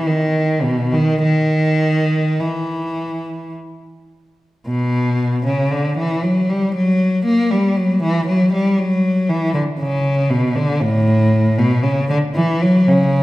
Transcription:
0.07 0.64 D#3 medium
0.63 0.93 B2 medium
0.92 1.21 D#3 medium
1.22 2.37 D#3 medium
2.40 3.54 E3 medium
4.67 5.42 B2 medium
5.46 5.72 C#3 medium
5.71 5.98 D3 medium
5.98 6.23 E3 medium
6.23 6.49 F#3 medium
6.49 6.75 G3 medium
6.75 7.25 F#3 medium
7.25 7.50 A#3 medium
7.51 7.77 G3 medium
7.76 8.02 F#3 medium
8.02 8.27 E3 medium
8.27 8.52 F#3 medium
8.53 8.78 G3 medium
8.78 9.30 F#3 medium
9.29 9.55 E3 medium
9.54 9.62 D3 medium
9.79 10.29 C#3 medium
10.30 10.56 B2 medium
10.56 10.82 D3 medium
10.81 11.58 A2 medium
11.58 11.84 B2 medium
11.83 12.09 C#3 medium
12.09 12.17 D3 medium
12.35 12.60 E3 medium
12.62 12.87 F#3 medium
12.88 13.22 C#3 medium

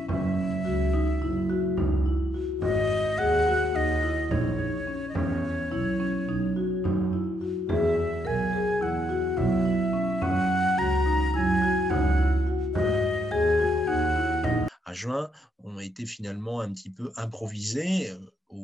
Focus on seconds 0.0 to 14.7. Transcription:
0.09 0.51 F#1 medium
0.09 0.58 C#4 medium
0.09 1.75 E5 medium
0.09 frame drum medium
0.65 1.07 C#2 medium
0.65 0.90 F#4 medium
0.93 1.18 D#4 medium
0.93 frame drum soft
1.22 1.64 F#1 medium
1.22 1.46 E4 medium
1.50 1.74 F#4 medium
1.50 frame drum soft
1.77 1.99 C#2 medium
1.77 2.02 D#4 medium
1.77 frame drum medium
2.06 2.31 E4 medium
2.34 2.59 F#4 medium
2.61 3.04 G#1 medium
2.61 3.12 F#4 medium
2.61 3.20 D#5 loud
2.61 frame drum medium
3.17 3.60 D#2 medium
3.17 3.43 G#4 medium
3.17 3.77 F#5 loud
3.47 3.72 F#4 medium
3.47 frame drum soft
3.73 4.16 D#2 medium
3.73 3.99 D#4 medium
3.73 4.33 D#5 medium
4.03 4.28 E4 medium
4.03 frame drum soft
4.30 4.52 A#1 medium
4.30 4.56 D#4 medium
4.30 5.09 C#5 medium
4.30 frame drum medium
4.59 4.84 D#4 medium
4.87 5.12 C#4 medium
5.09 5.16 D#5 soft
5.15 5.57 E2 medium
5.15 5.65 C#4 medium
5.15 6.84 C#5 medium
5.15 frame drum medium
5.71 6.14 B1 medium
5.71 5.96 E4 medium
5.71 frame drum soft
6.00 6.25 C#4 medium
6.28 6.70 B1 medium
6.28 6.53 D#4 medium
6.28 frame drum soft
6.56 6.81 F#4 medium
6.83 7.05 F#2 medium
6.83 7.09 D#4 medium
6.83 frame drum medium
7.13 7.37 E4 medium
7.41 7.66 F#4 medium
7.68 8.11 E2 medium
7.68 8.18 G#4 medium
7.68 8.28 E5 medium
7.68 frame drum medium
8.25 8.67 B1 medium
8.25 8.50 A#4 medium
8.25 8.84 G#5 medium
8.53 8.78 G#4 medium
8.53 frame drum soft
8.81 9.23 E2 medium
8.81 9.06 E4 medium
8.81 9.39 F#5 medium
9.09 9.34 F#4 medium
9.09 frame drum soft
9.37 9.59 B1 loud
9.37 9.62 E4 medium
9.37 10.24 E5 medium
9.37 frame drum soft
9.65 9.90 E4 medium
9.93 10.18 C#4 medium
10.22 10.64 F#2 medium
10.22 10.71 C#4 medium
10.22 10.80 F#5 loud
10.22 frame drum medium
10.78 11.20 C#2 medium
10.78 11.02 F#4 medium
10.78 11.34 A#5 medium
11.06 11.31 D#4 medium
11.06 frame drum soft
11.34 11.76 F#2 medium
11.34 11.59 E4 medium
11.34 11.91 G#5 medium
11.62 11.87 F#4 medium
11.90 12.12 C#2 medium
11.90 12.15 D#4 medium
11.90 12.47 F#5 medium
11.90 frame drum medium
12.18 12.43 E4 medium
12.47 12.71 F#4 medium
12.75 13.17 G#2 medium
12.75 13.24 F#4 medium
12.75 13.33 D#5 loud
12.75 frame drum medium
13.30 13.73 D#2 medium
13.30 13.56 G#4 medium
13.30 13.89 G#5 medium
13.59 13.84 F#4 medium
13.59 frame drum medium
13.87 14.29 D#2 medium
13.87 14.12 D#4 medium
13.87 14.46 F#5 medium
14.16 14.40 E4 medium
14.16 frame drum soft
14.44 14.65 A#1 medium
14.44 14.68 D#4 medium
14.44 14.68 D#5 medium
14.44 frame drum medium

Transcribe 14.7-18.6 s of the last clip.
à juin ont été finalement un petit peu improvisés.